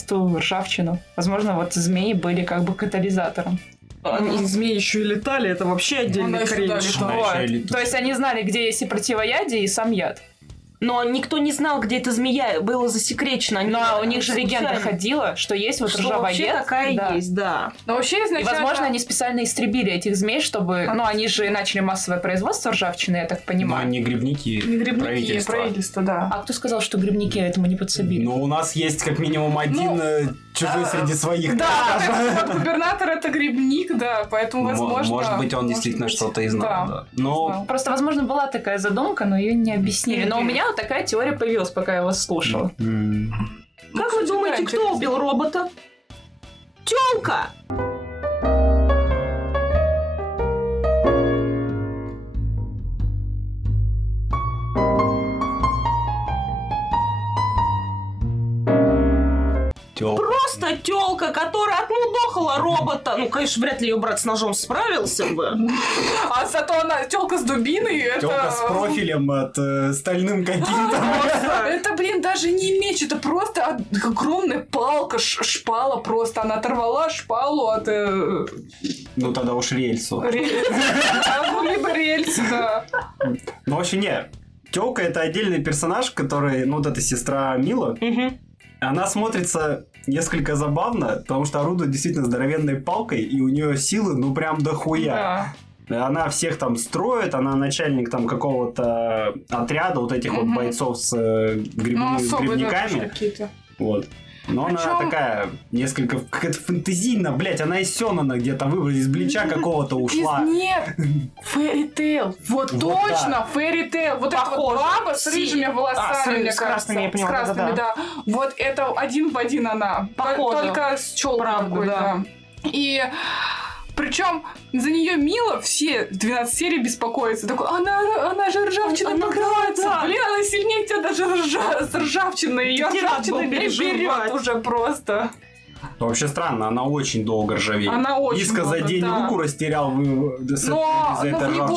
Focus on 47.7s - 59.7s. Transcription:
47.76 upright bass D#2, upright piano B4
48.23 upright piano D5
48.42 upright bass C2, upright piano C3 A#3 D#4 G4 D#5
48.89 upright piano C#5
49.07 upright bass C#2, upright piano C5
49.54 upright piano C#5
49.70 upright bass D#2, upright piano D5
49.75 upright piano D#5
50.18 upright piano G4
50.38 upright bass C2, upright piano A#4
50.84 upright piano D#5
51.03 upright bass A#1, upright piano G#3 A#3 C#4 F4 C#5
51.69 upright bass G#1
52.34 upright bass A1
52.57 upright bass G1
52.79 upright bass E1
53.00 upright bass G1
53.65 upright bass G#1
54.31 upright bass A#1, upright piano C#6
54.75 upright piano G3 A#3 C4 D#4 B5
54.95 upright bass G#1, upright piano C6
55.41 upright piano C#6
55.60 upright bass A#1, upright piano C6
55.85 upright piano A#5
56.07 upright piano G#5
56.26 upright bass C2, upright piano G5
56.48 upright bass A#1
56.69 upright bass G1, upright piano G#5
56.91 upright bass G#2, upright piano A#5
57.37 upright piano B5
57.56 upright bass G2, upright piano A#5
58.21 upright bass A#2
58.67 upright piano C3 G3 A#3 C#4 D#4
58.87 upright bass C2, upright piano D#5
59.55 upright piano C5

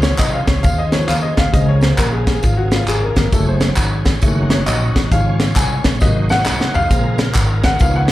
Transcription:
Already playing: upright bass C#2, tonewheel organ C#3 F3 C4 G#4, upright piano D#3 F3 C4
0.02 upright piano C#5, snare, closed hi-hat, tambourine
0.18 upright bass C2, upright piano D#5, kick, clap, closed hi-hat, tambourine
0.34 upright piano F5
0.47 upright bass C#2, upright piano C#5, kick, snare, closed hi-hat, tambourine
0.63 upright bass D#2, upright piano F5, kick, closed hi-hat, tambourine
0.78 upright piano D#5
0.92 upright piano D#3 F3 C4 C#5, snare, closed hi-hat, tambourine
1.08 upright bass D#2, upright piano F5, clap, closed hi-hat, tambourine
1.22 upright piano D#5
1.37 upright bass D2, upright piano F5, kick, snare, closed hi-hat, tambourine
1.52 upright bass C#2, upright piano C#3 G#3 C4 D#5, tonewheel organ C#3 F3 A#3 G#4, kick, closed hi-hat, tambourine
1.68 upright piano C#5
1.81 upright piano C5, snare, closed hi-hat, tambourine
1.98 upright bass A#1, upright piano A#4, kick, clap, closed hi-hat, tambourine
2.13 upright piano G#4
2.27 upright piano G#4, kick, snare, closed hi-hat, tambourine
2.43 upright bass G#1, upright piano F4, kick, closed hi-hat, tambourine
2.57 upright piano F#4
2.71 upright piano F4, snare, closed hi-hat, tambourine
2.87 upright bass G#1, upright piano G#4, clap, closed hi-hat, tambourine
3.03 upright piano A#4
3.16 upright bass G1, upright piano A#4, kick, snare, closed hi-hat, tambourine
3.32 upright bass F#1, upright piano F#3 G#3 A3 A4, tonewheel organ F#3 C#4 G4, kick, closed hi-hat, tambourine
3.38 tonewheel organ G#4
3.48 upright piano C5
3.60 snare, closed hi-hat, tambourine
3.76 upright bass G#1, kick, clap, closed hi-hat, tambourine
4.05 kick, snare, closed hi-hat, tambourine
4.21 upright bass F#1, upright piano D#3 G#3 A3, tonewheel organ F#3 C#4 D#4 G#4, kick, closed hi-hat, tambourine
4.28 tonewheel organ F#4
4.50 upright piano C#5, snare, closed hi-hat, tambourine
4.66 upright bass A#1, upright piano D#5, clap, closed hi-hat, tambourine
4.96 upright bass A1, kick, snare, closed hi-hat, tambourine
5.11 upright bass G#1, upright piano C#3 F3 G#3 F5, tonewheel organ G#3 C#4 E4 C#5, kick, closed hi-hat, tambourine
5.17 tonewheel organ F4
5.40 snare, closed hi-hat, tambourine
5.56 upright bass C2, upright piano G#5, kick, clap, closed hi-hat, tambourine
5.84 upright bass A#1, kick, snare, closed hi-hat, tambourine
6.01 upright bass G#1, upright piano C3 F#3 A#3 D#5, tonewheel organ G#3 D#4 F#4 B4, kick, snare, tambourine
6.06 tonewheel organ C5
6.29 upright piano F#5, snare, tambourine
6.46 upright bass C2, snare, clap, tambourine
6.61 snare
6.74 upright bass B1, upright piano F5, floor tom, tambourine
6.90 upright bass A#1, upright piano C#3 G#3 C4, tonewheel organ A#3 F4 G#4 A#4, kick, closed hi-hat, tambourine
7.18 snare, closed hi-hat, tambourine
7.34 upright bass G#1, kick, clap, closed hi-hat, tambourine
7.63 upright bass D#2, upright piano F#5, kick, snare, closed hi-hat, tambourine
7.79 upright bass C#2, upright piano D#3 F3 B3 F5, tonewheel organ B3 D#4 F4 C#5, kick, closed hi-hat, tambourine
7.96 upright piano F#5

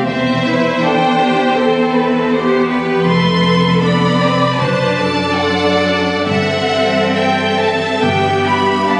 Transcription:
Already playing: harp C3 G3 C4 E4 G4
0.06 double bass section E1, harp E2, cello section E2, viola section C4 C5, violin section C5 E5
0.33 harp E3
0.43 viola section E4, violin section B4
0.57 harp E4
0.81 viola section D4, harp G4, violin section A4 G5
1.07 harp C4
1.19 violin section G4
1.31 harp E3
1.55 harp E2, viola section C4 A4, violin section C5
1.80 harp C4
1.94 violin section B4
2.06 harp E4
2.31 viola section B3 G4, harp G4, violin section C5
2.57 harp C4
2.69 viola section G4, violin section B4
2.82 harp E3
3.05 double bass section F1, cello section F2, harp F2, viola section A3 A4, violin section C6
3.32 harp C3
3.56 harp D4
3.81 viola section B3 D5, harp A4, violin section A4 B5
4.07 harp A3
4.19 viola section C4, violin section B4
4.33 harp C3
4.57 double bass section F#1, cello section F#2, harp F#2, viola section D4 B4, violin section C5 A5
4.85 harp F#3
4.97 viola section A4, violin section D5
5.12 harp D4
5.39 viola section D4, harp C5, violin section F#5
5.66 harp A3
5.95 harp F#3
6.26 double bass section G1, harp G2, cello section G2, viola section C4 A4, violin section E5 F#5
6.57 harp E3
6.86 harp C4
7.14 harp C5, violin section E5 G5
7.45 harp G3
7.59 violin section A5
7.74 harp E3
8.01 double bass section G1, timpani G2, harp G2, cello section G2, viola section B3 G4, violin section G5
8.32 harp D3
8.47 violin section B5
8.61 harp D4
8.88 harp B4, violin section F5 A5

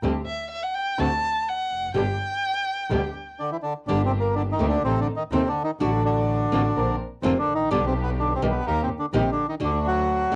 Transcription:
0.03 double bass D2, nylon-string guitar D3 G3 C4 G4, string section C4 D4 G4
0.26 violin E5
0.51 violin E5
0.63 violin F#5
0.75 violin G5
0.98 double bass D2, nylon-string guitar D3 A3 C4 F#4, string section C4 D4 F#4, violin A5
1.48 violin F#5
1.70 double bass F1
1.94 double bass G1, nylon-string guitar B2 D3 G3 B3 G4, string section B3 D4 G4, violin G5
2.90 double bass D2, nylon-string guitar B2 D3 G3 B3 G4, string section B3 D4 G4
3.39 bandoneon D3 D4
3.52 bandoneon E3 E4
3.62 bandoneon D3 D4
3.87 double bass G1, nylon-string guitar D3 G3 A#3 D4 G4, bandoneon D3 D4, string section A#3 D4 G4
4.05 bandoneon C3 C4
4.20 bandoneon A#3 A#4
4.35 bandoneon D3 D4
4.52 bandoneon D#3 D#4
4.59 double bass D2, nylon-string guitar D#3 A3 C4, string section A#3 D4 G4
4.68 bandoneon D3 D4
4.82 double bass A1, bandoneon C3 C4, string section C4 D#4 A4
5.00 bandoneon D3 D4
5.16 bandoneon D#3 D#4
5.31 double bass D#2, bandoneon C3 C4, nylon-string guitar D#3 A3 C4, string section C4 D#4 A4
5.48 bandoneon D3 D4
5.64 bandoneon D#3 D#4
5.79 double bass A1, nylon-string guitar D3 A3 D4 F#4, bandoneon D3 D4, string section D4 F#4 A4
6.05 bandoneon D3 D4
6.51 double bass A1, nylon-string guitar D3 A#3 C4 F4, string section D4 F#4 A4
6.75 double bass A#1, string section C4 D4 A#4
7.23 double bass F1, bandoneon C3 C4, nylon-string guitar D3 A#3 C4 F4, string section C4 D4 A#4
7.39 bandoneon D3 D4
7.47 double bass A1
7.55 bandoneon D#3 D#4
7.70 double bass B1, nylon-string guitar B2 D3 G3 B3 G4, bandoneon D3 D4, string section B3 D4 G4
7.86 bandoneon C3 C4
8.02 bandoneon B3 B4
8.19 bandoneon D3 D4
8.35 bandoneon C3 C4
8.42 double bass B1, nylon-string guitar D#3 G3 A#3 D#4 G4, string section B3 D4 G4
8.50 bandoneon B3 B4
8.65 double bass D#2, string section A#3 D#4 G4, bandoneon A#3 A#4
8.82 bandoneon C3 C4
8.99 bandoneon D3 D4
9.13 double bass A#1, bandoneon C3 C4, nylon-string guitar D#3 G3 A#3 D#4 G4, string section A#3 D#4 G4
9.32 bandoneon D3 D4
9.49 bandoneon D#3 D#4
9.60 double bass D2, nylon-string guitar D3 A3 D4 F#4, string section A3 D4 F#4
9.64 bandoneon D3 D4
9.87 bandoneon F#3 F#4
10.31 nylon-string guitar D3 A3 D4 F#4

